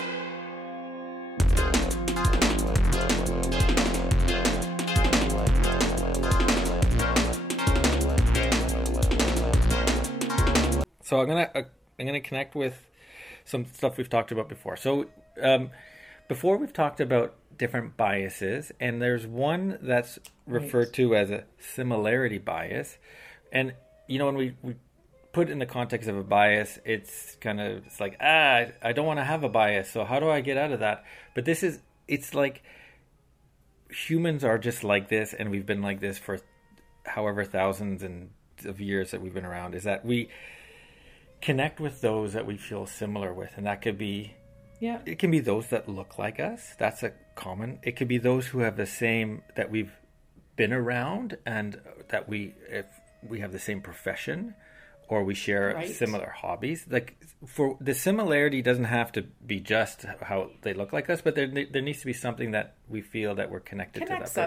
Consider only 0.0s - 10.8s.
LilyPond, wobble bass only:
\new Staff \with { instrumentName = "Wobble bass" } { \clef bass \time 4/4 \key f \minor \tempo 4 = 177 r1 | r8 f,,4 r4 aes,,4. | r8 f,,4 f,,2~ f,,8 | r8 f,,4 r4 aes,,4. |
r8 f,,4 f,,2~ f,,8 | r8 bes,,4 r4 des,4. | r8 bes,,4 bes,,2~ bes,,8 | r8 bes,,4 r4 des,4. | }